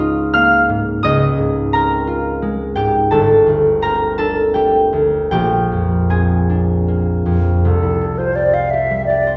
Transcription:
0.00 1.03 C#2 medium
0.00 0.68 G#2 soft
0.00 2.17 G#3 medium
0.00 3.13 D#4 medium
0.00 2.06 F4 medium
0.00 1.07 A#4 medium
0.00 1.07 C#5 medium
0.00 1.03 D#5 medium
0.00 1.06 A#5 medium
0.00 1.06 C#6 loud
0.00 1.02 D#6 loud
0.34 1.06 A#3 medium
0.34 4.25 F5 medium
0.34 4.24 F6 loud
0.69 1.07 G#2 medium
1.03 3.14 C#2 medium
1.03 3.14 D#5 medium
1.03 3.13 D#6 loud
1.38 2.75 G#2 soft
1.73 3.81 C4 medium
1.73 3.15 A#4 medium
1.73 3.14 A#5 medium
2.07 5.97 F4 medium
2.42 3.14 G#3 medium
2.76 3.14 G#2 medium
2.76 4.54 G4 medium
2.76 3.36 G5 loud
3.11 5.35 G1 medium
3.11 4.17 A4 medium
3.11 4.17 A5 loud
3.47 4.91 D2 soft
3.82 6.09 C4 medium
3.82 7.66 A#4 medium
3.82 4.43 A#5 loud
4.18 6.48 D4 medium
4.18 5.35 A4 medium
4.18 5.35 A5 loud
4.54 5.35 A3 medium
4.54 5.31 G4 medium
4.54 5.30 G5 medium
4.93 5.35 D2 soft
5.31 7.65 A#1 medium
5.31 8.00 G4 medium
5.31 9.21 G5 loud
5.72 7.24 F2 soft
6.10 9.36 C4 medium
6.10 7.66 G#4 medium
6.10 7.65 G#5 medium
6.50 7.66 D4 soft
6.88 7.66 A#3 medium
7.26 7.66 F2 medium
7.63 9.36 C2 medium
7.63 8.20 A4 medium
7.82 9.36 E4 soft
8.01 8.36 G4 soft
8.18 8.49 F4 soft
8.18 8.37 C5 medium
8.36 8.72 G4 soft
8.36 8.55 D5 medium
8.53 9.26 C5 soft
8.53 8.72 F5 medium
8.70 9.08 G4 soft
8.70 9.06 E5 medium
8.91 9.36 G3 soft
9.06 9.36 G4 medium
9.06 9.36 D5 medium
9.27 9.36 C5 soft

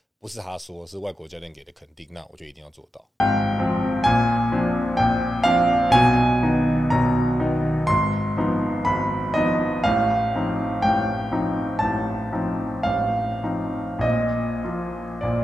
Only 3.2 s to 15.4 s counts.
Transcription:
3.20 4.08 G#1 medium
3.20 4.08 G#2 medium
3.20 3.59 F3 soft
3.20 3.60 C4 medium
3.20 4.08 F5 loud
3.20 4.04 G5 loud
3.59 4.01 F3 medium
3.59 4.02 C4 medium
4.04 4.50 A#1 medium
4.04 4.51 A#2 medium
4.04 4.98 G#5 loud
4.52 4.95 F3 medium
4.52 4.95 C4 medium
4.52 4.95 D4 medium
4.97 5.44 A#1 medium
4.97 5.44 A#2 medium
4.97 5.45 G5 medium
5.44 5.89 F3 medium
5.44 5.89 C4 medium
5.44 5.89 D4 medium
5.44 5.92 F5 loud
5.90 6.39 B1 medium
5.90 6.41 B2 medium
5.90 6.91 G#5 loud
6.42 6.87 D#3 soft
6.42 6.88 B3 medium
6.42 6.88 D#4 medium
6.90 7.38 B1 medium
6.90 7.39 B2 medium
6.90 7.88 A#5 medium
7.40 7.84 D#3 soft
7.40 7.84 B3 medium
7.40 7.84 D#4 medium
7.87 8.36 G#1 medium
7.87 8.36 G#2 medium
7.87 8.86 C6 loud
8.37 8.82 F3 medium
8.37 8.83 B3 soft
8.37 8.83 D#4 medium
8.85 9.34 G#1 medium
8.85 9.34 G#2 medium
8.85 9.35 B5 loud
9.34 9.81 F3 soft
9.34 9.81 B3 medium
9.34 9.81 D#4 medium
9.34 9.84 D#5 loud
9.84 10.33 A1 medium
9.84 10.33 A2 medium
9.84 10.83 F5 medium
10.35 10.80 F3 soft
10.35 10.80 C4 soft
10.35 10.80 D#4 soft
10.82 11.30 A1 medium
10.82 11.30 A2 medium
10.82 11.80 G5 medium
11.32 11.77 F3 soft
11.32 11.77 C4 soft
11.32 11.77 D#4 medium
11.79 12.30 A1 medium
11.79 12.30 A2 soft
11.79 12.85 A5 medium
12.32 12.82 F3 soft
12.32 12.82 C4 soft
12.32 12.82 D#4 soft
12.83 13.41 A1 soft
12.83 13.41 A2 soft
12.83 14.02 F5 medium
13.43 14.00 F3 soft
13.43 14.00 C4 soft
13.43 14.00 D#4 soft
13.99 14.60 A#1 soft
13.99 15.22 D#5 medium
14.03 14.62 A#2 medium
14.64 15.19 F3 soft
14.64 15.19 A#3 soft
14.64 15.19 F4 soft
15.21 15.44 A#1 soft
15.21 15.44 A#2 soft
15.21 15.44 D5 medium

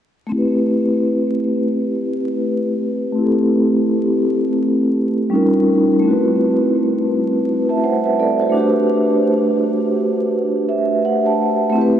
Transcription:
0.26 3.11 A3 medium
0.26 3.12 C4 medium
0.32 3.14 E4 medium
0.32 3.15 G4 medium
0.38 3.17 B4 medium
3.12 5.26 A3 medium
3.12 5.27 C4 medium
3.18 5.29 E4 medium
3.18 5.30 G4 medium
3.24 5.31 A4 medium
5.30 6.03 G3 medium
5.30 6.03 C#4 medium
5.30 6.04 D#4 medium
5.34 6.05 F4 medium
5.34 6.05 A#4 medium
5.99 8.48 A3 medium
5.99 8.49 C4 medium
6.05 8.50 E4 medium
6.05 7.46 F#4 medium
6.11 7.47 B4 medium
7.69 7.83 E5 soft
7.69 7.82 A5 medium
7.84 8.04 C5 medium
7.84 8.04 F#5 medium
8.05 8.18 B4 medium
8.05 8.18 E5 medium
8.19 8.40 A4 medium
8.19 8.40 D5 medium
8.41 8.53 F#4 medium
8.41 8.74 C5 medium
8.49 11.33 A3 medium
8.49 11.35 D4 medium
8.55 11.36 F#4 medium
8.55 11.37 G4 medium
8.60 11.39 B4 medium
10.69 11.02 E5 medium
11.05 11.25 F#5 medium
11.26 11.72 A5 medium
11.70 11.99 A3 medium
11.70 11.99 C4 medium
11.75 11.99 E4 medium
11.75 11.99 G4 medium
11.81 11.99 B4 medium

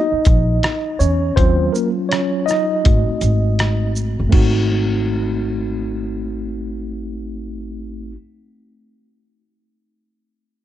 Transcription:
0.00 0.96 D#4 medium
0.00 1.03 D#5 loud
0.12 muted upright bass stroke soft
0.25 0.57 A#1 medium
0.25 kick medium
0.25 closed hi-hat soft
0.25 shaker soft
0.63 cross-stick loud
0.63 closed hi-hat medium
0.99 1.30 E2 medium
0.99 1.35 C#4 medium
0.99 1.38 C#5 medium
0.99 shaker medium
1.36 1.68 D#2 loud
1.36 2.81 F#3 medium
1.36 1.72 C4 medium
1.36 2.10 C#4 medium
1.36 2.82 F4 medium
1.36 1.75 C5 loud
1.36 kick medium
1.36 closed hi-hat medium
1.73 1.91 A#3 medium
1.73 1.90 A#4 medium
1.73 shaker soft
2.09 2.45 C#4 medium
2.09 2.48 C#5 medium
2.09 cross-stick medium
2.09 closed hi-hat medium
2.46 3.92 D#4 medium
2.46 3.91 D#5 medium
2.46 shaker soft
2.51 cross-stick soft
2.84 3.05 G#1 medium
2.84 4.28 A3 medium
2.84 4.29 C4 soft
2.84 4.29 F#4 medium
2.84 kick medium
2.84 closed hi-hat medium
3.08 muted upright bass stroke soft
3.21 4.15 G#1 medium
3.21 closed hi-hat soft
3.21 shaker soft
3.59 cross-stick medium
3.59 closed hi-hat medium
3.96 shaker soft
4.19 4.31 F#1 medium
4.29 8.14 G#1 medium
4.29 8.11 A3 medium
4.29 8.13 C4 medium
4.29 8.14 D#4 medium
4.29 kick medium
4.29 crash medium
4.34 8.16 F#4 medium

